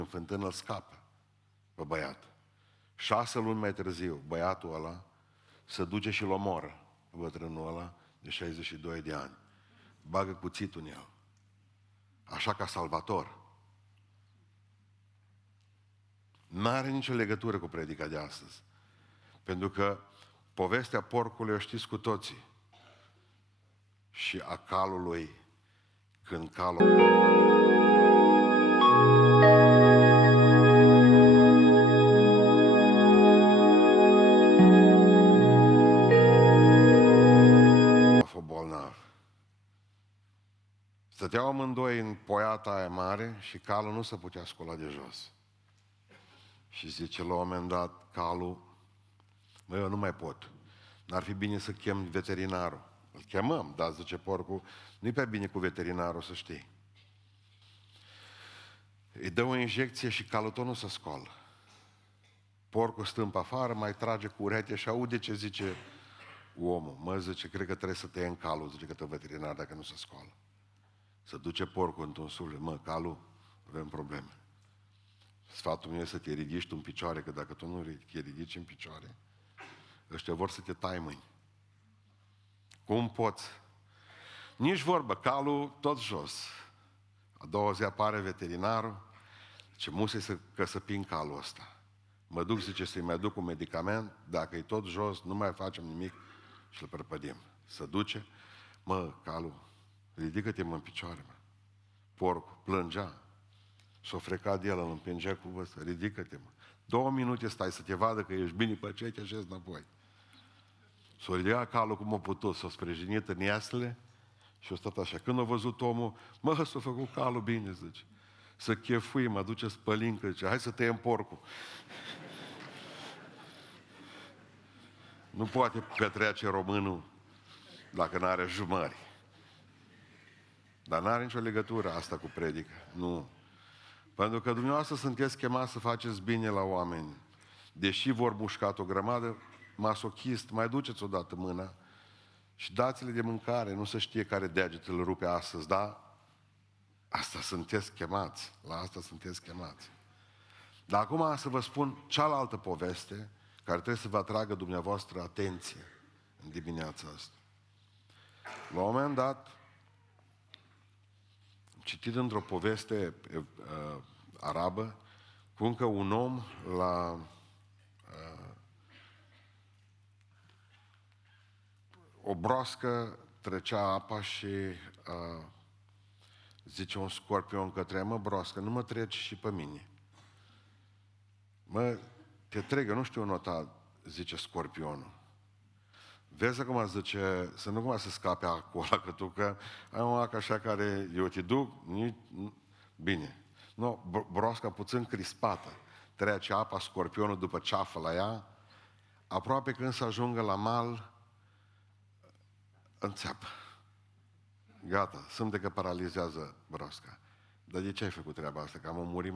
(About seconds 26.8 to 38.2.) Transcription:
Already playing: clean electric guitar F#3, analog synth pad G#3 D#4 F#4, harmonium B3 G#4, synth texture G#4 G#5
26.99 clean electric guitar A#4
28.81 clean electric guitar C#6
28.86 analog synth pad B2
29.06 analog synth pad B3
29.42 clean electric guitar D#5
29.49 analog synth pad G#4
32.07 analog synth pad G#3
32.24 analog synth pad D#5
32.32 analog synth pad F#4
34.59 clean electric guitar F#3
35.33 analog synth pad B2, synth texture G#4 G#5
35.49 analog synth pad G#4
35.64 analog synth pad B3
36.11 clean electric guitar A#4

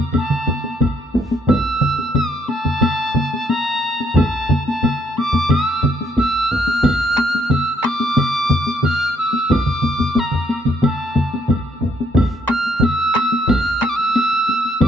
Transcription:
0.13 taiko low-mid, taiko mid, taiko high, high woodblock
0.17 piccolo A5
0.30 taiko low-mid, taiko mid
0.47 taiko low-mid, taiko mid, taiko high
0.64 taiko high
0.81 taiko, taiko low-mid, taiko mid, taiko high, high woodblock
1.14 taiko, taiko high
1.31 taiko high
1.47 piccolo E6, taiko, taiko low-mid, taiko mid, taiko high, high woodblock
1.81 taiko low-mid, taiko mid
1.99 taiko high
2.15 piccolo D6, taiko low-mid, taiko mid, taiko high, high woodblock
2.48 piccolo A5, taiko high, high woodblock
2.65 taiko low-mid, taiko mid, taiko high
2.81 taiko low-mid, taiko mid, taiko high, high woodblock
3.14 taiko low-mid, taiko mid, taiko high
3.33 taiko high
3.49 piccolo A#5, taiko high, high woodblock
4.00 taiko high
4.15 piccolo A5, taiko, taiko low-mid, taiko mid, taiko high, high woodblock
4.49 taiko low-mid, taiko mid, taiko high
4.67 piccolo A5, taiko high
4.83 taiko low-mid, taiko mid, taiko high, high woodblock
5.17 piccolo D6, taiko high, high woodblock
5.33 taiko low-mid, taiko mid, taiko high
5.49 piccolo E6, taiko low-mid, taiko mid, taiko high, high woodblock
5.83 taiko low-mid, taiko mid, taiko high
6.01 taiko high
6.17 piccolo E6, taiko, taiko high, high woodblock
6.51 piccolo F6, taiko
6.67 taiko high
6.83 taiko, taiko low-mid, taiko mid, taiko high, high woodblock
7.17 taiko rim, taiko high
7.35 taiko high
7.43 piccolo F6
7.50 piccolo E6, taiko low-mid, taiko mid, taiko high, high woodblock
7.77 piccolo E6
7.83 piccolo D6, taiko rim, taiko high, high woodblock
8.00 taiko high
8.17 taiko low-mid, taiko mid, taiko high, high woodblock
8.50 taiko low-mid, taiko mid, taiko high
8.67 taiko high
8.83 piccolo F6, taiko low-mid, taiko mid, taiko high, high woodblock
9.18 piccolo E6
9.33 taiko high
9.50 piccolo D6, taiko, taiko low-mid, taiko mid, taiko high, high woodblock
9.66 taiko low-mid, taiko mid
9.82 taiko low-mid, taiko mid, taiko high
9.99 taiko low-mid, taiko mid, taiko high
10.15 piccolo A#5, taiko low-mid, taiko mid, taiko high, high woodblock
10.32 taiko low-mid, taiko mid
10.50 taiko high, high woodblock
10.65 taiko low-mid, taiko mid, taiko high
10.82 piccolo A5, taiko low-mid, taiko mid, taiko high, high woodblock
11.15 taiko low-mid, taiko mid, taiko high
11.34 taiko high
11.48 taiko, taiko low-mid, taiko mid, taiko high, high woodblock
11.81 taiko, taiko low-mid, taiko mid, taiko high
12.00 taiko high
12.14 taiko, taiko low-mid, taiko mid, taiko high, high woodblock
12.32 taiko high
12.48 piccolo F6, taiko rim, taiko high
12.67 taiko high
12.76 piccolo F6
12.81 piccolo E6, taiko low-mid, taiko mid, taiko high, high woodblock
12.98 taiko high
13.15 taiko rim, taiko high, high woodblock
13.32 taiko high
13.48 piccolo F6, taiko, taiko low-mid, taiko mid, taiko high, high woodblock
13.65 taiko high
13.81 piccolo E6, taiko rim, taiko high
13.89 piccolo D6
13.96 piccolo E6, taiko high
14.16 taiko high, high woodblock
14.32 taiko high
14.49 taiko high
14.65 taiko high
14.81 piccolo D6, taiko, taiko low-mid, taiko mid, taiko high, high woodblock

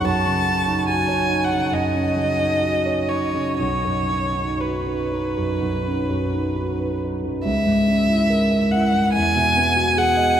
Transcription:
0.04 grand piano F#2, violin A5
0.26 grand piano C#3
0.67 grand piano D#4
0.88 grand piano F#4, violin G#5
1.07 grand piano C#5
1.29 grand piano D#4
1.44 violin F#5
1.51 grand piano C#3
1.72 grand piano F#2, violin D#5
1.94 grand piano C#4
2.16 grand piano C#3
2.40 grand piano D#4
2.62 grand piano F#4
2.85 grand piano C#5
3.09 grand piano D#4, violin C#5
3.33 grand piano C#3
3.58 grand piano B1, violin C#5
3.85 grand piano F#2
4.09 grand piano C#4
4.35 grand piano D#4
4.60 grand piano F#4, violin B4
4.86 grand piano B4
5.12 grand piano D#4
5.37 grand piano F#2
5.61 grand piano B1
5.85 grand piano C#4
6.09 grand piano F#2
6.33 grand piano D#4
6.55 grand piano F#4
6.79 grand piano B4
7.03 grand piano D#4
7.24 grand piano F#2
7.44 grand piano C#2, violin E5
7.66 grand piano G#2
7.87 grand piano C#4
8.07 grand piano E4
8.29 grand piano A#4
8.50 grand piano E5
8.71 grand piano E4, violin F#5
8.93 grand piano G#2
9.13 grand piano E2, violin G#5
9.35 grand piano B2
9.56 grand piano B3
9.76 grand piano F#4
9.97 grand piano G#4, violin F#5
10.17 grand piano D#5

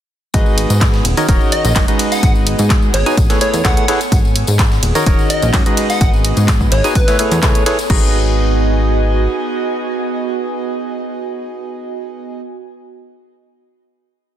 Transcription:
0.34 analog synth bass G#1, synth stab G#3 D#4 F#4 G#4 B4 D#5, analog synth pad B3, kick, closed hi-hat, tambourine
0.44 analog synth pad G#4, tambourine
0.58 open hi-hat, ride, tambourine
0.66 analog synth bass G#2, analog synth pad D#5 F#5, closed hi-hat, tambourine
0.81 kick, snare, clap, closed hi-hat, tambourine
0.93 snare, tambourine
1.05 analog synth bass D#1, analog synth pad C#4, open hi-hat, ride, tambourine
1.17 synth stab D#3 D#4 F#4 A#4 C#5 D#5, analog synth pad A#5, closed hi-hat, tambourine
1.28 analog synth bass D#1, synth stab D#3 D#4 F#4 A#4 C#5 D#5, kick, closed hi-hat, tambourine
1.41 tambourine
1.52 digital synth lead D#5, open hi-hat, ride, tambourine
1.65 analog synth bass A#1, closed hi-hat, tambourine
1.76 analog synth bass F#1, synth stab G#3 D#4 F#4 A#4 C#5 D#5, kick, snare, clap, closed hi-hat, open hi-hat
1.88 synth stab G#3 D#4 F#4 G#4 B4 D#5, closed hi-hat, tambourine
1.99 analog synth pad B3, open hi-hat, ride, tambourine
2.12 analog synth pad G#4, digital synth lead F#5, snare, closed hi-hat, tambourine
2.23 analog synth bass G#1, kick, closed hi-hat, tambourine
2.35 tambourine
2.47 open hi-hat, ride, tambourine
2.59 analog synth bass G#2, closed hi-hat, tambourine
2.70 kick, snare, clap, closed hi-hat, tambourine
2.82 tambourine
2.94 analog synth bass G#1, digital synth lead C#5, clap, open hi-hat, ride, tambourine
3.06 synth stab D#4 F#4 G#4 B4 G#5, closed hi-hat, tambourine
3.17 analog synth bass A1, kick, closed hi-hat, tambourine
3.21 analog synth pad A4
3.30 synth stab A3 E4 G#4 A4 B4 C#5, snare, open hi-hat, tambourine
3.41 synth stab A3 E4 G#4 A4 B4 C#5, digital synth lead C#5, open hi-hat, ride, tambourine
3.54 analog synth bass E2, closed hi-hat, tambourine
3.60 analog synth pad C#5 G#5
3.65 analog synth bass C#2, synth stab A3 E4 G#4 A4 B4 C#5, digital synth lead F#5, kick, snare, clap, closed hi-hat, tambourine
3.77 digital synth lead F#5, closed hi-hat, tambourine
3.88 synth stab E4 G#4 A4 B4 C#5, snare, open hi-hat, ride, tambourine
4.01 closed hi-hat, tambourine
4.12 analog synth bass G#1, kick, closed hi-hat, tambourine
4.25 tambourine
4.33 analog synth pad D#5, open hi-hat, ride, tambourine
4.39 analog synth pad G#4
4.44 analog synth bass G#2, analog synth pad F#5, closed hi-hat, tambourine
4.59 kick, snare, clap, closed hi-hat, tambourine
4.72 snare, tambourine
4.83 analog synth bass D#1, analog synth pad C#4, open hi-hat, ride, tambourine
4.95 synth stab D#3 D#4 F#4 A#4 C#5 D#5, closed hi-hat, tambourine
5.06 analog synth bass D#1, synth stab D#4 F#4 A#4 C#5 D#5, kick, closed hi-hat, tambourine
5.16 analog synth pad A#5, tambourine
5.30 digital synth lead D#5, open hi-hat, ride, tambourine
5.42 analog synth bass A#1, closed hi-hat, tambourine
5.54 synth stab G#3 D#4 F#4 A#4 C#5 D#5, kick, snare, clap, closed hi-hat, open hi-hat, tambourine
5.66 synth stab G#3 D#4 F#4 G#4 B4 D#5, closed hi-hat, tambourine
5.77 analog synth pad B3, open hi-hat, ride, tambourine
5.90 digital synth lead F#5, snare, closed hi-hat, tambourine
5.99 analog synth bass G#1, analog synth pad G#4, kick, closed hi-hat, tambourine
6.14 tambourine
6.24 open hi-hat, ride, tambourine
6.37 analog synth bass G#2, closed hi-hat, tambourine
6.48 kick, snare, clap, closed hi-hat, tambourine
6.61 kick, tambourine
6.72 analog synth bass G#1, digital synth lead C#5, clap, open hi-hat, ride
6.84 synth stab D#4 F#4 G#4 B4 G#5, closed hi-hat, tambourine
6.95 analog synth bass A1, digital synth lead B4, kick, closed hi-hat, tambourine
7.08 synth stab A3 E4 G#4 A4 B4 C#5, snare, open hi-hat, tambourine
7.14 analog synth pad C#5
7.19 synth stab A3 E4 G#4 A4 B4 C#5, open hi-hat, ride, tambourine
7.27 analog synth pad A4
7.31 analog synth bass E2, closed hi-hat, tambourine
7.38 analog synth pad G#5
7.43 synth stab A3 E4 G#4 A4 B4 C#5, kick, snare, clap, closed hi-hat, tambourine
7.55 closed hi-hat, tambourine
7.66 synth stab E4 G#4 A4 B4 C#5, snare, open hi-hat, ride, tambourine
7.79 closed hi-hat, tambourine
7.90 analog synth bass G#1, analog synth pad B3, synth stab D#4 F#4 G#4 B4 D#5, kick, crash
7.97 analog synth pad F#4
8.05 analog synth pad D#5
8.11 analog synth pad G#5

